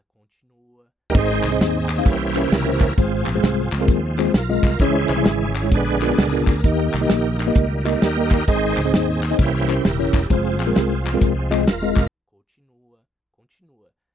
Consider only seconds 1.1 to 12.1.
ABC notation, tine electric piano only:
X:1
M:4/4
L:1/16
Q:"Swing" 1/4=131
K:Ab
V:1 name="Tine electric piano"
[CEAce]2 z [CEAce]2 z2 [CEAcf] z2 [D=EGBc]2 z [DEGBc]2 z | [A,CFAc]2 z [A,CFAc]2 z2 [A,CFAB]2 z [A,CFAc]2 z [A,CFAe]2 z | [A,D_FAd]2 z [A,DFA_f]2 z2 [A,DFAd] z2 [_C=D=FAB]2 z [CDFAB]2 z | [B,EGBe]2 z [B,EGBe]2 z2 [B,EGBe]2 z [B,EGBe]2 z [B,EGBe]2 z |
[CEAce]2 z [CEAce]2 z2 [CEAce] z2 [D=EGBc]2 z [DEGBd]2 z | [A,CFAc]2 z [A,CFAB]2 z2 [A,CFAB]2 z [A,CFAe]2 z [A,CFAe]2 z |]
V:2 name="Tine electric piano" clef=bass
A,,6 z2 C,6 z2 | A,,6 z8 z2 | D,6 z2 B,,6 z2 | E,6 z8 z2 |
A,,6 z2 C,6 z2 | z16 |]